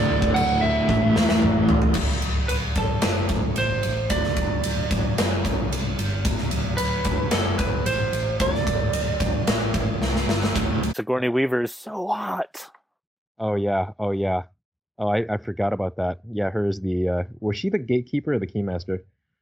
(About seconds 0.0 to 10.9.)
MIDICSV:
0, 0, Header, 1, 5, 480
1, 0, Start_track
1, 0, Tempo, 536193
1, 1753, Time_signature, 4, 2, 24, 8
1, 9791, End_track
2, 0, Start_track
2, 0, Title_t, "Lead electric guitar"
2, 0, Program_c, 0, 29
2, 0, Note_on_c, 0, 74, 103
2, 306, Note_on_c, 0, 78, 104
2, 329, Note_off_c, 0, 74, 0
2, 547, Note_on_c, 0, 76, 92
2, 558, Note_off_c, 0, 78, 0
2, 1473, Note_off_c, 0, 76, 0
2, 2223, Note_on_c, 0, 71, 88
2, 2289, Note_off_c, 0, 71, 0
2, 2486, Note_on_c, 0, 69, 84
2, 3200, Note_off_c, 0, 69, 0
2, 3203, Note_on_c, 0, 72, 95
2, 3670, Note_on_c, 0, 74, 91
2, 3692, Note_off_c, 0, 72, 0
2, 5076, Note_off_c, 0, 74, 0
2, 6060, Note_on_c, 0, 71, 93
2, 6549, Note_off_c, 0, 71, 0
2, 6553, Note_on_c, 0, 69, 92
2, 6783, Note_off_c, 0, 69, 0
2, 6787, Note_on_c, 0, 71, 85
2, 7035, Note_off_c, 0, 71, 0
2, 7039, Note_on_c, 0, 72, 96
2, 7484, Note_off_c, 0, 72, 0
2, 7529, Note_on_c, 0, 74, 98
2, 8928, Note_off_c, 0, 74, 0
2, 9791, End_track
3, 0, Start_track
3, 0, Title_t, "Overdriven electric guitar"
3, 0, Program_c, 1, 29
3, 0, Note_on_c, 1, 38, 96
3, 0, Note_on_c, 1, 45, 105
3, 0, Note_on_c, 1, 50, 108
3, 782, Note_off_c, 1, 38, 0
3, 785, Note_off_c, 1, 45, 0
3, 788, Note_off_c, 1, 50, 0
3, 795, Note_on_c, 1, 45, 85
3, 806, Note_on_c, 1, 52, 103
3, 810, Note_on_c, 1, 57, 104
3, 1738, Note_off_c, 1, 45, 0
3, 1743, Note_off_c, 1, 52, 0
3, 1746, Note_off_c, 1, 57, 0
3, 9438, Note_on_c, 1, 38, 92
3, 9443, Note_on_c, 1, 45, 89
3, 9445, Note_on_c, 1, 50, 99
3, 9664, Note_off_c, 1, 38, 0
3, 9666, Note_off_c, 1, 45, 0
3, 9667, Note_off_c, 1, 50, 0
3, 9690, Note_on_c, 1, 38, 69
3, 9693, Note_on_c, 1, 45, 74
3, 9791, Note_off_c, 1, 38, 0
3, 9791, Note_off_c, 1, 45, 0
3, 9791, End_track
4, 0, Start_track
4, 0, Title_t, "Picked electric bass"
4, 0, Program_c, 2, 34
4, 86, Note_on_c, 2, 26, 98
4, 281, Note_off_c, 2, 26, 0
4, 317, Note_on_c, 2, 26, 94
4, 714, Note_off_c, 2, 26, 0
4, 796, Note_on_c, 2, 33, 102
4, 995, Note_off_c, 2, 33, 0
4, 1029, Note_on_c, 2, 28, 84
4, 1230, Note_off_c, 2, 28, 0
4, 1279, Note_on_c, 2, 33, 99
4, 1476, Note_off_c, 2, 33, 0
4, 1513, Note_on_c, 2, 33, 81
4, 1712, Note_off_c, 2, 33, 0
4, 1751, Note_on_c, 2, 26, 92
4, 1955, Note_off_c, 2, 26, 0
4, 2000, Note_on_c, 2, 26, 78
4, 2200, Note_off_c, 2, 26, 0
4, 2240, Note_on_c, 2, 26, 89
4, 2440, Note_off_c, 2, 26, 0
4, 2470, Note_on_c, 2, 26, 83
4, 2674, Note_off_c, 2, 26, 0
4, 2719, Note_on_c, 2, 30, 92
4, 2920, Note_off_c, 2, 30, 0
4, 2952, Note_on_c, 2, 26, 88
4, 3156, Note_off_c, 2, 26, 0
4, 3194, Note_on_c, 2, 33, 93
4, 3397, Note_off_c, 2, 33, 0
4, 3442, Note_on_c, 2, 33, 88
4, 3641, Note_off_c, 2, 33, 0
4, 3670, Note_on_c, 2, 26, 94
4, 3874, Note_off_c, 2, 26, 0
4, 3915, Note_on_c, 2, 26, 81
4, 4118, Note_off_c, 2, 26, 0
4, 4155, Note_on_c, 2, 26, 85
4, 4358, Note_off_c, 2, 26, 0
4, 4395, Note_on_c, 2, 26, 87
4, 4598, Note_off_c, 2, 26, 0
4, 4636, Note_on_c, 2, 30, 101
4, 4838, Note_off_c, 2, 30, 0
4, 4874, Note_on_c, 2, 35, 81
4, 5077, Note_off_c, 2, 35, 0
4, 5106, Note_on_c, 2, 36, 89
4, 5313, Note_off_c, 2, 36, 0
4, 5353, Note_on_c, 2, 31, 87
4, 5592, Note_off_c, 2, 31, 0
4, 5592, Note_on_c, 2, 26, 97
4, 5797, Note_off_c, 2, 26, 0
4, 5836, Note_on_c, 2, 26, 89
4, 6039, Note_off_c, 2, 26, 0
4, 6072, Note_on_c, 2, 26, 90
4, 6277, Note_off_c, 2, 26, 0
4, 6311, Note_on_c, 2, 26, 83
4, 6516, Note_off_c, 2, 26, 0
4, 6552, Note_on_c, 2, 30, 102
4, 6757, Note_off_c, 2, 30, 0
4, 6798, Note_on_c, 2, 26, 87
4, 7001, Note_off_c, 2, 26, 0
4, 7033, Note_on_c, 2, 33, 96
4, 7238, Note_off_c, 2, 33, 0
4, 7264, Note_on_c, 2, 33, 82
4, 7473, Note_off_c, 2, 33, 0
4, 7518, Note_on_c, 2, 26, 93
4, 7721, Note_off_c, 2, 26, 0
4, 7760, Note_on_c, 2, 26, 89
4, 7962, Note_off_c, 2, 26, 0
4, 7982, Note_on_c, 2, 26, 93
4, 8192, Note_off_c, 2, 26, 0
4, 8238, Note_on_c, 2, 26, 84
4, 8441, Note_off_c, 2, 26, 0
4, 8463, Note_on_c, 2, 33, 96
4, 8673, Note_off_c, 2, 33, 0
4, 8716, Note_on_c, 2, 33, 84
4, 8921, Note_off_c, 2, 33, 0
4, 8957, Note_on_c, 2, 36, 86
4, 9161, Note_off_c, 2, 36, 0
4, 9192, Note_on_c, 2, 31, 84
4, 9399, Note_off_c, 2, 31, 0
4, 9449, Note_on_c, 2, 26, 94
4, 9648, Note_off_c, 2, 26, 0
4, 9677, Note_on_c, 2, 26, 89
4, 9791, Note_off_c, 2, 26, 0
4, 9791, End_track
5, 0, Start_track
5, 0, Title_t, "Drums"
5, 199, Note_on_c, 9, 36, 92
5, 288, Note_off_c, 9, 36, 0
5, 323, Note_on_c, 9, 49, 70
5, 412, Note_off_c, 9, 49, 0
5, 795, Note_on_c, 9, 36, 73
5, 885, Note_off_c, 9, 36, 0
5, 1038, Note_on_c, 9, 38, 82
5, 1128, Note_off_c, 9, 38, 0
5, 1153, Note_on_c, 9, 38, 76
5, 1243, Note_off_c, 9, 38, 0
5, 1271, Note_on_c, 9, 45, 91
5, 1360, Note_off_c, 9, 45, 0
5, 1509, Note_on_c, 9, 43, 105
5, 1599, Note_off_c, 9, 43, 0
5, 1627, Note_on_c, 9, 43, 99
5, 1716, Note_off_c, 9, 43, 0
5, 1735, Note_on_c, 9, 57, 100
5, 1747, Note_on_c, 9, 36, 104
5, 1824, Note_off_c, 9, 57, 0
5, 1837, Note_off_c, 9, 36, 0
5, 1874, Note_on_c, 9, 38, 30
5, 1963, Note_off_c, 9, 38, 0
5, 1987, Note_on_c, 9, 51, 73
5, 2076, Note_off_c, 9, 51, 0
5, 2230, Note_on_c, 9, 51, 96
5, 2319, Note_off_c, 9, 51, 0
5, 2466, Note_on_c, 9, 51, 71
5, 2469, Note_on_c, 9, 36, 82
5, 2555, Note_off_c, 9, 51, 0
5, 2559, Note_off_c, 9, 36, 0
5, 2701, Note_on_c, 9, 51, 89
5, 2704, Note_on_c, 9, 38, 110
5, 2790, Note_off_c, 9, 51, 0
5, 2794, Note_off_c, 9, 38, 0
5, 2943, Note_on_c, 9, 51, 62
5, 2950, Note_on_c, 9, 36, 91
5, 3032, Note_off_c, 9, 51, 0
5, 3039, Note_off_c, 9, 36, 0
5, 3185, Note_on_c, 9, 51, 79
5, 3274, Note_off_c, 9, 51, 0
5, 3428, Note_on_c, 9, 51, 68
5, 3518, Note_off_c, 9, 51, 0
5, 3668, Note_on_c, 9, 51, 90
5, 3672, Note_on_c, 9, 36, 104
5, 3758, Note_off_c, 9, 51, 0
5, 3762, Note_off_c, 9, 36, 0
5, 3795, Note_on_c, 9, 38, 32
5, 3884, Note_off_c, 9, 38, 0
5, 3907, Note_on_c, 9, 51, 69
5, 3910, Note_on_c, 9, 36, 84
5, 3997, Note_off_c, 9, 51, 0
5, 3999, Note_off_c, 9, 36, 0
5, 4150, Note_on_c, 9, 51, 97
5, 4239, Note_off_c, 9, 51, 0
5, 4394, Note_on_c, 9, 36, 84
5, 4394, Note_on_c, 9, 51, 73
5, 4483, Note_off_c, 9, 51, 0
5, 4484, Note_off_c, 9, 36, 0
5, 4638, Note_on_c, 9, 51, 96
5, 4642, Note_on_c, 9, 38, 115
5, 4728, Note_off_c, 9, 51, 0
5, 4731, Note_off_c, 9, 38, 0
5, 4876, Note_on_c, 9, 36, 87
5, 4883, Note_on_c, 9, 51, 73
5, 4966, Note_off_c, 9, 36, 0
5, 4973, Note_off_c, 9, 51, 0
5, 5124, Note_on_c, 9, 51, 84
5, 5214, Note_off_c, 9, 51, 0
5, 5360, Note_on_c, 9, 51, 74
5, 5450, Note_off_c, 9, 51, 0
5, 5594, Note_on_c, 9, 36, 108
5, 5596, Note_on_c, 9, 51, 101
5, 5684, Note_off_c, 9, 36, 0
5, 5685, Note_off_c, 9, 51, 0
5, 5712, Note_on_c, 9, 38, 33
5, 5801, Note_off_c, 9, 38, 0
5, 5829, Note_on_c, 9, 51, 73
5, 5918, Note_off_c, 9, 51, 0
5, 6069, Note_on_c, 9, 51, 95
5, 6158, Note_off_c, 9, 51, 0
5, 6307, Note_on_c, 9, 51, 78
5, 6313, Note_on_c, 9, 36, 90
5, 6396, Note_off_c, 9, 51, 0
5, 6403, Note_off_c, 9, 36, 0
5, 6544, Note_on_c, 9, 51, 91
5, 6548, Note_on_c, 9, 38, 117
5, 6634, Note_off_c, 9, 51, 0
5, 6637, Note_off_c, 9, 38, 0
5, 6792, Note_on_c, 9, 51, 73
5, 6795, Note_on_c, 9, 36, 87
5, 6881, Note_off_c, 9, 51, 0
5, 6884, Note_off_c, 9, 36, 0
5, 7036, Note_on_c, 9, 51, 87
5, 7126, Note_off_c, 9, 51, 0
5, 7278, Note_on_c, 9, 51, 66
5, 7368, Note_off_c, 9, 51, 0
5, 7518, Note_on_c, 9, 51, 85
5, 7520, Note_on_c, 9, 36, 110
5, 7607, Note_off_c, 9, 51, 0
5, 7609, Note_off_c, 9, 36, 0
5, 7651, Note_on_c, 9, 38, 34
5, 7741, Note_off_c, 9, 38, 0
5, 7760, Note_on_c, 9, 36, 79
5, 7763, Note_on_c, 9, 51, 72
5, 7849, Note_off_c, 9, 36, 0
5, 7853, Note_off_c, 9, 51, 0
5, 7997, Note_on_c, 9, 51, 90
5, 8087, Note_off_c, 9, 51, 0
5, 8238, Note_on_c, 9, 36, 85
5, 8240, Note_on_c, 9, 51, 72
5, 8328, Note_off_c, 9, 36, 0
5, 8329, Note_off_c, 9, 51, 0
5, 8480, Note_on_c, 9, 51, 94
5, 8483, Note_on_c, 9, 38, 113
5, 8569, Note_off_c, 9, 51, 0
5, 8573, Note_off_c, 9, 38, 0
5, 8720, Note_on_c, 9, 51, 69
5, 8721, Note_on_c, 9, 36, 85
5, 8810, Note_off_c, 9, 36, 0
5, 8810, Note_off_c, 9, 51, 0
5, 8967, Note_on_c, 9, 38, 59
5, 9056, Note_off_c, 9, 38, 0
5, 9093, Note_on_c, 9, 38, 61
5, 9182, Note_off_c, 9, 38, 0
5, 9213, Note_on_c, 9, 38, 89
5, 9302, Note_off_c, 9, 38, 0
5, 9341, Note_on_c, 9, 38, 88
5, 9431, Note_off_c, 9, 38, 0
5, 9450, Note_on_c, 9, 36, 115
5, 9455, Note_on_c, 9, 51, 96
5, 9539, Note_off_c, 9, 36, 0
5, 9544, Note_off_c, 9, 51, 0
5, 9698, Note_on_c, 9, 51, 73
5, 9787, Note_off_c, 9, 51, 0
5, 9791, End_track
0, 0, End_of_file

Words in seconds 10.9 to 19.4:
Sigourney Weaver is so hot. Oh yeah, oh yeah. Oh, I, I forgot about that. Yeah, her is the uh, was she the gatekeeper or the keymaster?